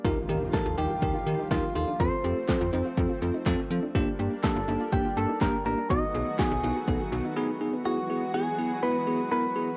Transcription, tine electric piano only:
0.05 D#4 G4 A#4
0.29 D#4 G4 A#4
0.53 D#4 G4 A#4
0.78 D#4 G4 A#4
1.02 D#4 G4 A#4
1.27 D#4 G4 A#4
1.51 D#4 G4 A#4
1.75 D#4 G4 A4
2.00 C4 F4 A4
2.24 C4 F4 A4
2.49 C4 F4 A4
2.73 C4 F4 C5
2.97 C4 F4 A4
3.22 C4 F4 A4
3.46 C4 F4 A4
3.71 C4 F4 A4
3.95 A#3 D4 G4
4.19 A#3 D4 G4
4.44 A#3 D4 G4
4.68 A#3 D4 G4
4.92 A#3 D4 G4
5.17 A#3 D4 G4
5.41 A#3 D4 G4
5.66 A#3 D4 G4
5.90 B3 D#4 F#4
6.14 B3 D#4 F#4
6.39 B3 D#4 F#4
6.63 B3 D#4 F#4
6.88 B3 D#4 A4
7.12 B3 D#4 F#4
7.36 B3 D#4 G#4 B5
7.61 B3 D#4 G#4
7.85 B3 E4 G#4
8.10 B3 E4 G#4
8.34 B3 E4 G#4
8.58 B3 E4 G#4
8.83 B3 E4 B4
9.07 B3 E4 G#4
9.32 B3 E4 A#4
9.56 B3 E4 G#4

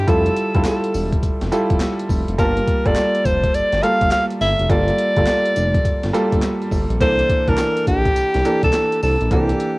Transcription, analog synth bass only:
0.08 F1
0.55 F1
0.95 E1
1.23 F1
1.42 F1
1.71 F1
2.10 F1
2.28 F1
2.39 G1
2.86 G1
3.26 F1
3.54 G1
3.73 G1
4.02 G1
4.41 G1
4.60 F1
4.70 G1
5.17 G1
5.57 F1
5.85 G1
6.04 G1
6.33 G1
6.72 G1
6.90 A#1
7.01 C2
7.48 C2
7.87 A#1
8.17 C2
8.35 C2
8.63 C2
9.03 C2
9.21 A#1
9.31 C2

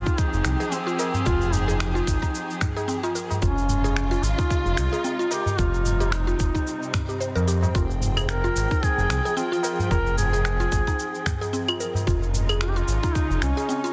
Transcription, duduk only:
Already playing: F4
0.19 D#4
0.73 C4
1.27 F4
1.53 D#4
3.42 C#4
4.23 F4
5.32 G4
5.59 F4
6.13 D#4
8.30 A#4
8.83 G#4
9.37 F4
9.91 A#4
10.18 G#4
12.62 F4
12.69 G4
12.77 F4
13.15 D#4
13.43 C#4

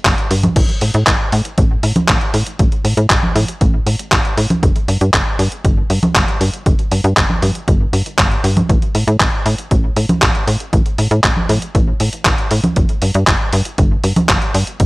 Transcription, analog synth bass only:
0.05 G1
0.31 G2
0.56 A1
0.82 A2
0.94 A2
1.07 A1
1.32 A2
1.58 A1
1.83 A2
2.09 A1
2.34 A2
2.59 A1
2.85 A2
2.97 A2
3.10 A1
3.35 A2
3.61 A1
3.86 A2
4.12 A1
4.37 A2
4.63 G1
4.88 G2
5.01 G2
5.14 G1
5.39 G2
5.65 G1
5.90 G2
6.15 G1
6.41 G2
6.66 G1
6.92 G2
7.04 G2
7.17 G1
7.42 G2
7.68 G1
7.93 G2
8.19 G1
8.44 G2
8.69 A1
8.95 A2
9.07 A2
9.20 A1
9.46 A2
9.71 A1
9.97 A2
10.22 A1
10.47 A2
10.73 A1
10.98 A2
11.11 A2
11.24 A1
11.49 A2
11.75 A1
12.00 A2
12.26 A1
12.51 A2
12.77 G1
13.02 G2
13.15 G2
13.27 G1
13.53 G2
13.78 G1
14.04 G2
14.29 G1
14.54 G2
14.80 G1

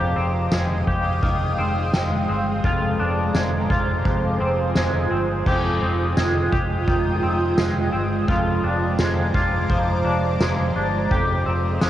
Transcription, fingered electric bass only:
Already playing: F1
0.17 F1
0.52 F1
0.88 F1
1.23 F1
1.58 F1
1.94 F1
2.29 G1
2.64 F1
2.99 F1
3.34 F1
3.70 F1
4.05 F1
4.41 F1
4.77 F1
5.11 G1
5.46 F1
5.82 F1
6.18 F1
6.52 F1
6.87 F1
7.23 F1
7.58 F1
7.94 G1
8.29 F1
8.64 F1
9.00 F1
9.35 F1
9.70 F1
10.05 F1
10.40 F1
10.76 G1
11.11 F1
11.46 F1
11.82 F1

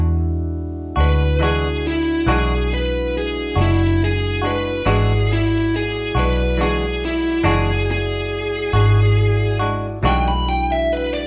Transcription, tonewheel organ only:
Already playing: G#3 D4 E4 F#4
4.85 G#3 E4 F#4 D5
10.01 A3 D#4 F4 G4
10.46 G#3 D4 E4 F#4

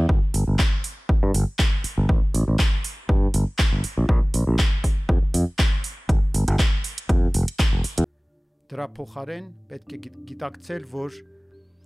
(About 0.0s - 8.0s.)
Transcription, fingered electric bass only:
0.09 G1
0.34 G1
0.47 G1
1.23 G2
1.34 G1
1.84 muted fingered electric bass stroke
1.98 G1
2.09 A1
2.34 A1
2.48 A1
3.09 G2
3.34 G1
3.72 G1
3.84 muted fingered electric bass stroke
3.97 A#1
4.09 A#1
4.34 A#1
4.47 A#1
5.09 F2
5.34 F2
6.09 G1
6.34 G1
6.48 G1
7.09 F2
7.35 F1
7.73 F1
7.84 muted fingered electric bass stroke
7.98 E2

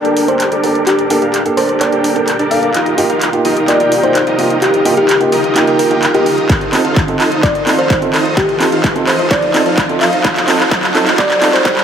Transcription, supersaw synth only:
0.05 D4 G4 A4 A#4 G5
0.52 D4 G4 A4 A#4 D5
0.87 D4 G4 A4 A#4 D5
1.22 D4 G4 A4 A#4 F5
1.57 D4 G4 A4 A#4 D5
1.92 D4 G4 A4 A#4 G5
2.39 D4 G4 A4 A#4 D5
2.75 D#4 F4 G4 A#4 D#5
3.10 D#4 F4 G4 A#4 F5
3.45 D#4 F4 G4 A#4 D#5
3.80 D#4 F4 G4 A#4 G5
4.27 D#4 F4 G4 A#4 D#5
4.62 D#4 F4 G4 A#4 D#5
4.97 D#4 F4 G4 A#4 F5
5.32 D#4 F4 G4 A#4 D#5
5.68 D#4 F4 G4 A#4 G5
6.14 D#4 F4 G4 A#4 D#5
6.50 D#4 F4 A4 C5 D#5
6.85 D#4 F4 A4 C5 F5
7.20 D#4 F4 A4 C5 D#5
7.43 D#4 F4 A4 C5 D#5
7.78 D#4 F4 A4 C5 F5
8.14 D#4 F4 A4 C5 D#5
8.37 D#4 F4 A4 C5 D#5
8.72 D#4 F4 A4 C5 F5
9.07 D#4 F4 A4 C5 D#5
9.31 D#4 F4 A4 C5 D#5
9.66 D#4 F4 A4 C5 F5
10.01 D#4 F4 A4 C5 D#5
10.25 D#4 F4 A4 C5 D#5
10.60 D#4 F4 A4 C5 F5
10.71 D#4 F4 A4 C5 D#5
11.07 D#4 F4 A4 C5 F5
11.18 D#4 F4 A4 C5 D#5
11.53 D#4 F4 A4 C5 F5
11.65 D#4 F4 A4 C5 D#5

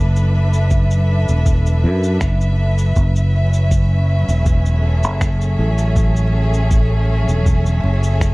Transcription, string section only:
Already playing: F#3 D4 A4 B4 E5
2.96 F#3
3.36 C#4
4.35 G#4
4.79 A4

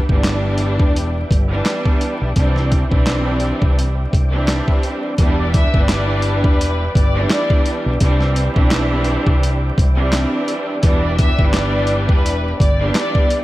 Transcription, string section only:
0.10 E3 G3 B3 D4
1.50 E3 G3 B3 D4
2.38 E3 G3 C4 D4
2.90 E3 G3 C4 D4
4.32 E3 G3 C4 D4
5.18 E3 G3 B3 D4
5.75 E3 G3 B3 D4
7.15 E3 G3 B3 D4
8.02 E3 G3 C4 D4
8.55 E3 G3 C4 D4
9.96 E3 G3 C4 D4
10.83 E3 G3 B3 D4
11.40 E3 G3 B3 D4
12.80 E3 G3 B3 D4

